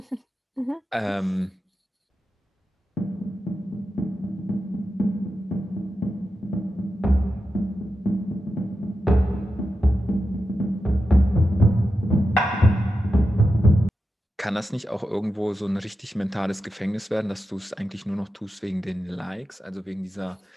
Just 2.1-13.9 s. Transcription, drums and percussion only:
2.97 taiko high medium
3.12 taiko high soft
3.21 taiko high soft
3.37 taiko high soft
3.47 taiko high soft
3.62 taiko high soft
3.72 taiko high soft
3.98 taiko high soft
4.13 taiko high soft
4.24 taiko high soft
4.39 taiko high soft
4.49 taiko high soft
4.65 taiko high soft
4.74 taiko high soft
4.90 taiko high soft
5.00 taiko high medium
5.15 taiko high soft
5.26 taiko high soft
5.41 taiko high soft
5.51 taiko high medium
5.67 taiko high soft
5.77 taiko high soft
5.92 taiko high soft
6.02 taiko high medium
6.17 taiko high soft
6.43 taiko high soft
6.53 taiko high soft
6.69 taiko high soft
6.79 taiko high soft
6.94 taiko high soft
7.04 taiko medium
7.04 taiko high soft
7.19 taiko high soft
7.45 taiko high soft
7.55 taiko high soft
7.71 taiko high soft
7.81 taiko high soft
7.96 taiko high soft
8.06 taiko high soft
8.21 taiko high soft
8.31 taiko high soft
8.47 taiko high soft
8.57 taiko high soft
8.73 taiko high soft
8.83 taiko high soft
8.98 taiko high soft
9.07 taiko medium
9.07 taiko high medium
9.24 taiko high soft
9.34 taiko high soft
9.50 taiko high soft
9.59 taiko high medium
9.75 taiko high soft
9.83 taiko medium
9.83 taiko high soft
10.00 taiko high soft
10.09 taiko high medium
10.24 taiko high soft
10.34 taiko high soft
10.49 taiko high soft
10.60 taiko high soft
10.76 taiko high soft
10.85 taiko medium
10.85 taiko high soft
11.01 taiko high soft
11.11 taiko medium
11.11 taiko high medium
11.35 taiko low-mid medium
11.35 taiko mid medium
11.52 taiko high soft
11.60 taiko low-mid medium
11.60 taiko mid medium
11.60 taiko high medium
12.03 taiko high soft
12.11 taiko low-mid medium
12.11 taiko mid medium
12.11 taiko high medium
12.37 taiko rim medium
12.54 taiko high soft
12.62 taiko low-mid medium
12.62 taiko mid medium
12.62 taiko high medium
13.04 taiko high soft
13.13 taiko medium
13.13 taiko high medium
13.38 taiko low-mid medium
13.38 taiko mid medium
13.55 taiko high soft
13.64 taiko low-mid medium
13.64 taiko mid medium
13.64 taiko high medium

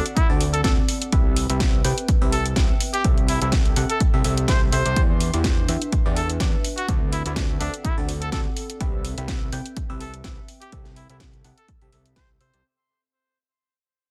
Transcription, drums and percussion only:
0.06 closed hi-hat medium
0.17 kick loud
0.17 closed hi-hat medium
0.41 open hi-hat loud
0.54 closed hi-hat medium
0.64 kick loud
0.64 snare loud
0.64 closed hi-hat medium
0.89 open hi-hat loud
1.02 closed hi-hat medium
1.12 kick loud
1.12 closed hi-hat medium
1.36 open hi-hat loud
1.50 closed hi-hat medium
1.60 kick loud
1.60 snare loud
1.60 closed hi-hat medium
1.85 open hi-hat loud
1.98 closed hi-hat medium
2.08 kick loud
2.08 closed hi-hat medium
2.32 open hi-hat loud
2.46 closed hi-hat medium
2.56 kick loud
2.56 snare loud
2.56 closed hi-hat medium
2.80 open hi-hat loud
2.94 closed hi-hat soft
3.04 kick loud
3.04 closed hi-hat medium
3.18 closed hi-hat soft
3.28 open hi-hat loud
3.42 closed hi-hat medium
3.52 kick loud
3.52 snare loud
3.52 closed hi-hat medium
3.65 closed hi-hat soft
3.76 open hi-hat loud
3.90 closed hi-hat soft
4.00 kick loud
4.00 closed hi-hat medium
4.24 open hi-hat loud
4.38 closed hi-hat medium
4.48 kick loud
4.48 snare loud
4.48 closed hi-hat medium
4.72 open hi-hat loud
4.86 closed hi-hat medium
4.96 kick loud
4.96 closed hi-hat medium
5.20 open hi-hat loud
5.34 closed hi-hat medium
5.44 kick loud
5.44 snare loud
5.44 closed hi-hat medium
5.68 open hi-hat loud
5.82 closed hi-hat soft
5.92 kick loud
5.92 closed hi-hat medium
6.16 open hi-hat loud
6.30 closed hi-hat medium
6.40 kick loud
6.40 snare loud
6.40 closed hi-hat medium
6.64 open hi-hat loud
6.78 closed hi-hat soft
6.89 kick loud
6.89 closed hi-hat medium
7.13 open hi-hat loud
7.26 closed hi-hat medium
7.36 kick loud
7.36 snare loud
7.36 closed hi-hat medium
7.61 open hi-hat loud
7.74 closed hi-hat medium
7.85 kick loud
7.85 closed hi-hat medium
8.09 open hi-hat loud
8.22 closed hi-hat medium
8.32 kick loud
8.32 snare loud
8.32 closed hi-hat medium
8.57 open hi-hat loud
8.70 closed hi-hat medium
8.81 kick loud
8.81 closed hi-hat medium
9.05 open hi-hat loud
9.18 closed hi-hat medium
9.28 kick loud
9.28 snare loud
9.28 closed hi-hat medium
9.52 open hi-hat loud
9.66 closed hi-hat medium
9.77 kick loud
9.77 closed hi-hat medium
10.01 open hi-hat loud
10.14 closed hi-hat medium
10.24 kick loud
10.24 snare loud
10.24 closed hi-hat medium
10.48 open hi-hat loud
10.62 closed hi-hat medium
10.72 kick loud
10.72 closed hi-hat medium
10.85 snare soft
10.85 closed hi-hat soft
10.96 open hi-hat loud
11.10 closed hi-hat medium
11.20 kick loud
11.20 snare loud
11.20 closed hi-hat medium
11.34 closed hi-hat soft
11.44 open hi-hat loud
11.58 closed hi-hat medium
11.68 kick loud
11.68 closed hi-hat medium
11.82 closed hi-hat soft
11.93 open hi-hat loud
12.06 closed hi-hat medium
12.16 kick loud
12.16 snare loud
12.16 closed hi-hat medium
12.41 open hi-hat loud
12.54 closed hi-hat medium

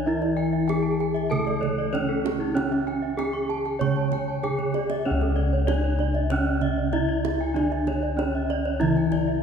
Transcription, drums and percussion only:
0.22 kendang slap soft
0.37 kendang slap soft
0.69 kendang high soft
1.00 kendang slap soft
1.16 kendang slap soft
1.32 kendang slap soft
1.32 kendang low soft
1.47 kendang slap soft
1.63 kendang slap soft
1.63 kendang low soft
1.95 kendang slap soft
1.95 kendang low soft
2.26 kendang slap soft
2.26 kendang high soft
2.57 kendang high soft
2.72 kendang slap soft
2.88 kendang slap soft
3.19 kendang slap soft
3.19 kendang high soft
3.50 kendang slap soft
3.65 kendang slap soft
3.81 kendang slap soft
3.81 kendang low medium
3.96 kendang slap soft
4.12 kendang slap soft
4.12 kendang low soft
4.44 kendang low soft
4.59 kendang low soft
4.74 kendang high soft
4.90 kendang high soft
5.21 kendang slap soft
5.37 kendang slap soft
5.68 kendang high soft
5.99 kendang slap soft
6.15 kendang slap soft
6.30 kendang slap soft
6.30 kendang low soft
6.46 kendang slap soft
6.61 kendang slap soft
6.61 kendang low soft
6.93 kendang slap soft
6.93 kendang low soft
7.25 kendang slap soft
7.25 kendang high soft
7.56 kendang high soft
7.72 kendang slap soft
7.87 kendang slap soft
7.87 kendang high soft
8.19 kendang high soft
8.50 kendang slap soft
8.65 kendang slap soft
8.81 kendang slap soft
8.81 kendang low soft
8.97 kendang slap soft
9.12 kendang slap soft
9.12 kendang low soft

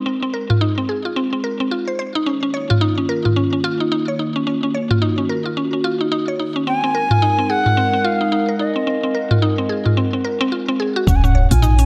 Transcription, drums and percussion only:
0.50 mid tom medium
2.71 mid tom medium
3.26 mid tom medium
4.91 mid tom medium
7.11 mid tom medium
7.66 mid tom medium
9.31 mid tom medium
9.86 mid tom medium
11.07 kick loud
11.07 cabasa medium
11.24 mid tom medium
11.24 cabasa soft
11.34 udu medium
11.51 kick loud
11.51 open hi-hat medium
11.51 cabasa medium
11.62 mid tom medium
11.62 cabasa medium
11.78 open hi-hat soft
11.78 cabasa soft

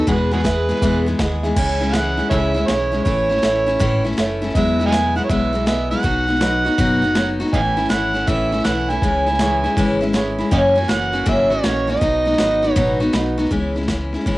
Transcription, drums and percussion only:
0.07 kick loud
0.07 snare soft
0.32 snare soft
0.39 snare soft
0.45 kick medium
0.45 snare loud
0.45 hi-hat pedal medium
0.69 snare soft
0.76 snare soft
0.82 kick loud
0.82 snare soft
1.07 snare soft
1.19 kick medium
1.19 snare loud
1.19 hi-hat pedal medium
1.43 snare soft
1.56 kick loud
1.56 snare soft
1.56 crash loud
1.81 snare soft
1.87 snare soft
1.93 snare loud
1.93 hi-hat pedal medium
2.18 snare soft
2.31 kick loud
2.31 snare soft
2.56 snare soft
2.68 snare loud
2.68 hi-hat pedal medium
2.93 snare soft
3.06 kick loud
3.06 snare soft
3.30 snare soft
3.37 snare soft
3.43 snare loud
3.43 hi-hat pedal medium
3.68 snare soft
3.80 kick loud
3.80 snare soft
4.05 snare soft
4.11 snare soft
4.18 snare loud
4.18 hi-hat pedal medium
4.42 snare soft
4.49 snare soft
4.55 kick loud
4.55 snare soft
4.80 snare soft
4.86 snare soft
4.92 snare loud
4.92 hi-hat pedal medium
5.17 snare soft
5.30 kick loud
5.30 snare soft
5.54 snare soft
5.67 snare loud
5.67 hi-hat pedal medium
5.92 snare soft
5.98 snare soft
6.04 kick loud
6.04 snare soft
6.29 snare soft
6.35 snare soft
6.41 snare loud
6.41 hi-hat pedal medium
6.66 snare soft
6.78 kick loud
6.78 snare soft
7.02 snare soft
7.15 snare loud
7.15 hi-hat pedal medium
7.40 snare soft
7.46 snare soft
7.53 kick loud
7.53 snare soft
7.77 snare soft
7.84 snare soft
7.90 snare loud
7.90 hi-hat pedal medium
8.14 snare soft
8.28 kick loud
8.28 snare soft
8.52 snare soft
8.59 snare soft
8.65 snare loud
8.65 hi-hat pedal medium
8.89 snare soft
9.02 kick loud
9.02 snare soft
9.26 snare soft
9.33 snare soft
9.39 snare loud
9.39 hi-hat pedal medium
9.64 snare soft
9.77 kick loud
9.77 snare soft
10.01 snare soft
10.14 snare loud
10.14 hi-hat pedal medium
10.39 snare soft
10.52 kick loud
10.52 snare soft
10.76 snare soft
10.83 snare soft
10.89 snare loud
10.89 hi-hat pedal medium
11.14 snare soft
11.26 kick loud
11.26 snare soft
11.51 snare soft
11.64 snare loud
11.64 hi-hat pedal medium
11.88 snare soft
11.95 snare soft
12.01 kick loud
12.01 snare soft
12.26 snare soft
12.32 snare soft
12.38 snare loud
12.38 hi-hat pedal medium
12.63 snare soft
12.76 kick loud
12.76 snare soft
13.01 snare soft
13.13 snare loud
13.13 hi-hat pedal medium
13.38 snare soft
13.45 snare soft
13.51 kick loud
13.51 snare soft
13.75 snare soft
13.82 snare soft
13.88 kick medium
13.88 snare medium
13.88 hi-hat pedal medium
14.13 snare soft
14.19 snare soft
14.26 kick loud
14.26 snare soft

